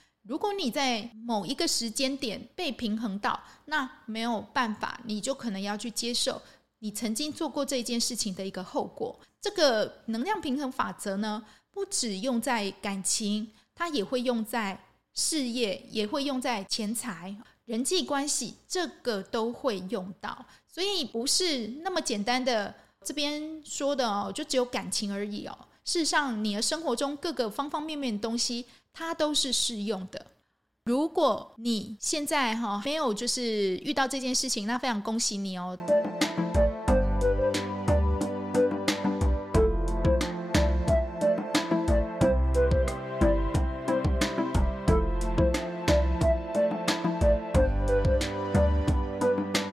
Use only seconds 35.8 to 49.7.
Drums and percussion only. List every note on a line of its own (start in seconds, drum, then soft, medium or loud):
35.88 closed hi-hat soft
35.88 high bongo medium
36.05 high bongo medium
36.21 cross-stick medium
36.21 snare loud
36.21 closed hi-hat medium
36.21 high bongo medium
36.38 high bongo soft
36.54 closed hi-hat medium
36.54 low bongo medium
36.88 closed hi-hat medium
36.88 high bongo medium
37.21 closed hi-hat medium
37.54 snare medium
37.54 closed hi-hat medium
37.88 closed hi-hat soft
37.88 low bongo medium
38.21 closed hi-hat medium
38.21 high bongo medium
38.55 closed hi-hat medium
38.55 high bongo soft
38.71 high bongo medium
38.88 cross-stick medium
38.88 snare loud
38.88 closed hi-hat medium
38.88 high bongo medium
39.05 high bongo medium
39.21 closed hi-hat medium
39.21 low bongo medium
39.54 kick loud
39.54 closed hi-hat medium
39.54 high bongo medium
39.88 closed hi-hat medium
40.05 kick loud
40.21 cross-stick medium
40.21 snare medium
40.21 closed hi-hat medium
40.55 snare loud
40.55 closed hi-hat soft
40.55 low bongo medium
40.88 kick loud
40.88 closed hi-hat medium
40.88 high bongo medium
41.21 closed hi-hat medium
41.21 high bongo medium
41.38 high bongo medium
41.54 cross-stick medium
41.54 snare loud
41.54 closed hi-hat medium
41.54 high bongo medium
41.71 high bongo medium
41.88 closed hi-hat medium
41.88 low bongo medium
42.21 kick loud
42.21 closed hi-hat medium
42.21 high bongo medium
42.54 closed hi-hat medium
42.71 kick loud
42.88 cross-stick medium
42.88 closed hi-hat medium
43.21 closed hi-hat soft
43.21 low bongo medium
43.54 kick loud
43.54 closed hi-hat medium
43.54 high bongo medium
43.88 closed hi-hat soft
43.88 high bongo medium
44.05 kick medium
44.05 high bongo medium
44.21 cross-stick medium
44.21 snare loud
44.21 closed hi-hat medium
44.21 high bongo medium
44.38 high bongo medium
44.54 kick loud
44.54 closed hi-hat medium
44.54 low bongo medium
44.88 kick loud
44.88 closed hi-hat medium
44.88 high bongo medium
45.21 closed hi-hat medium
45.38 kick loud
45.54 cross-stick medium
45.54 snare medium
45.54 closed hi-hat medium
45.88 snare loud
45.88 closed hi-hat soft
45.88 low bongo medium
46.21 kick loud
46.21 closed hi-hat medium
46.21 high bongo medium
46.55 closed hi-hat medium
46.55 high bongo soft
46.71 high bongo medium
46.88 cross-stick medium
46.88 snare loud
46.88 closed hi-hat medium
46.88 high bongo medium
47.04 high bongo medium
47.21 closed hi-hat medium
47.21 low bongo medium
47.54 kick loud
47.54 closed hi-hat medium
47.54 high bongo medium
47.88 closed hi-hat medium
48.05 kick loud
48.21 snare medium
48.21 closed hi-hat medium
48.55 closed hi-hat soft
48.55 low bongo medium
48.88 kick loud
48.88 closed hi-hat medium
48.88 high bongo medium
49.21 closed hi-hat soft
49.21 high bongo medium
49.38 high bongo medium
49.54 cross-stick medium
49.54 snare loud
49.54 closed hi-hat medium
49.54 high bongo medium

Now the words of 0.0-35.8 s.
如果你在某一个时间点被平衡到，那没有办法，你就可能要去接受你曾经做过这件事情的一个后果。这个能量平衡法则呢，不只用在感情，它也会用在事业，也会用在钱财、人际关系，这个都会用到。所以不是那么简单的。这边说的哦，就只有感情而已哦。事实上，你的生活中各个方方面面的东西，它都是适用的。如果你现在哈没有就是遇到这件事情，那非常恭喜你哦。